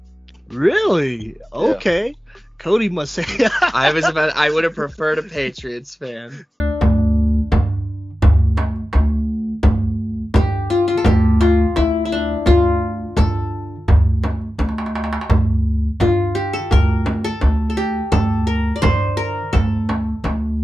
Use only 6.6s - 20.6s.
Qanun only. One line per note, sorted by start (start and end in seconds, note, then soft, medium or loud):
6.60 9.25 D4 medium
6.60 7.49 A4 medium
10.36 11.05 G4 medium
10.70 10.87 F4 medium
10.88 11.40 F4 medium
10.97 12.14 A4 medium
11.06 12.31 G4 medium
11.41 11.82 F4 medium
11.76 12.05 E4 medium
12.05 12.53 E4 medium
12.12 13.62 D4 medium
12.47 13.82 F4 medium
13.17 14.90 A4 medium
16.01 17.36 F4 medium
16.35 17.61 G4 medium
16.53 16.78 A4 medium
16.72 17.30 A#4 medium
17.24 17.69 A4 medium
17.70 18.11 A4 medium
17.77 19.03 G4 medium
18.12 18.53 A4 medium
18.47 19.17 A#4 medium
18.76 19.74 D5 medium
18.82 19.88 C5 loud
19.17 19.59 A#4 medium
19.53 20.63 A4 medium